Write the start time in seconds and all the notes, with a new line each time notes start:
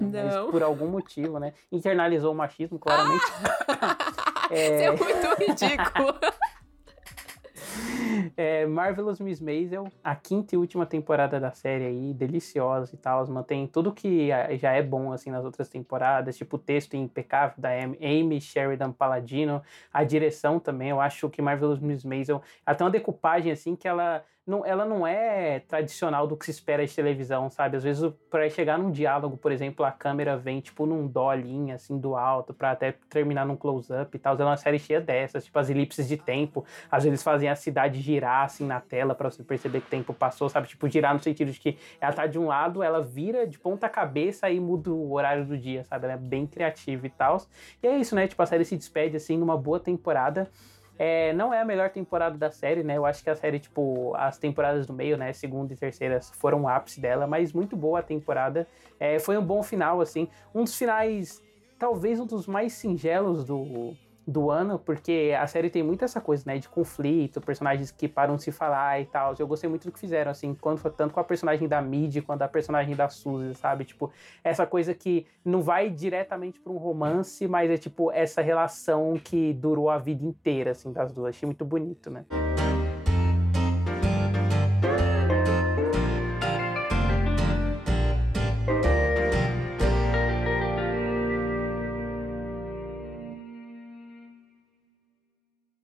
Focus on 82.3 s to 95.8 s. Already playing: D#2 D#4 G4 C5
82.57 D#3 G3 A#3 C4 D#4 G4 A#4
83.06 F2 F3 C4 D#4 A4
83.54 F3 C4 D#4 A4
83.86 F3 G3 A#3 D4 F4
84.02 G2 D3 F3 A#3 D4 G4
84.34 F3 G3 A#3 D4 F4
84.50 D3 F3 A#3 D4 G4
84.82 F3 A3 C4 D#4 F4 A4 D5
84.98 F2 F3 C4 D#4 A4
85.30 D#4 F4 C5
85.45 F3 C4 D#4 A4
85.78 D4 F4 A#4
85.93 A#1 D3 F3 G3 A#3 D4 F4 G4
86.41 D3 F3 A#3 D4 G4 F5
86.59 C5
86.76 D5
86.90 F1 D3 F3 A#3 D4 G4 C5
87.09 G4
87.26 D4
87.37 D3 F3 A#3 D4 G4
87.86 A#1 D3 F3 A#3 D4 G4
88.35 A1 D3 F3 A#3 D4 G4
88.68 D#4 G4 C5
88.83 D2 D3 F3 A#3 D4 F4 G4 A#4 D5
89.15 F3 G3 A#3 D4 F4
89.32 B1 D3 F3 A#3 D4 G4
89.64 muted upright bass stroke
89.78 A#1 A#2 D3 F3 A#3 C4 D4 G4 A#4
89.83 G4
90.14 A#4
90.29 G4
90.46 A#4
90.61 G4
90.78 F4
90.93 A#3